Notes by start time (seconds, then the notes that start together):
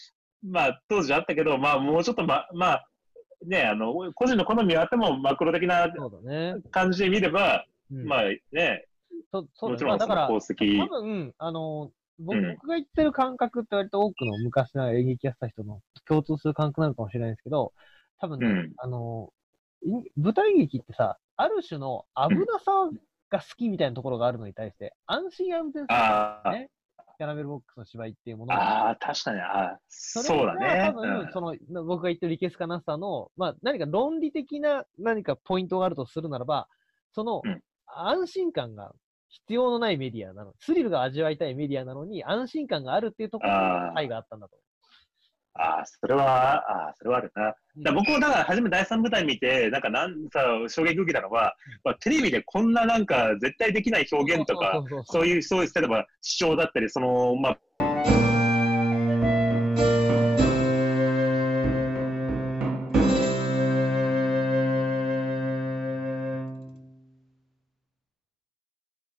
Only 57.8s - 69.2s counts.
Already playing: D3 A3 D4 F#4 A5
57.80 frame drum
57.94 F#5
58.04 A#2 A#3 D4 F4 G5, frame drum
58.92 F5
59.08 D5
59.21 E5, frame drum
59.51 frame drum
59.76 A#3 D4 F4 D5, frame drum
60.09 frame drum
60.37 C3 C4 E4 C5, frame drum
61.64 frame drum
61.96 frame drum
62.28 frame drum
62.61 frame drum
62.93 C3 C5, frame drum
63.02 G3
63.08 C4
63.15 E4
63.22 C5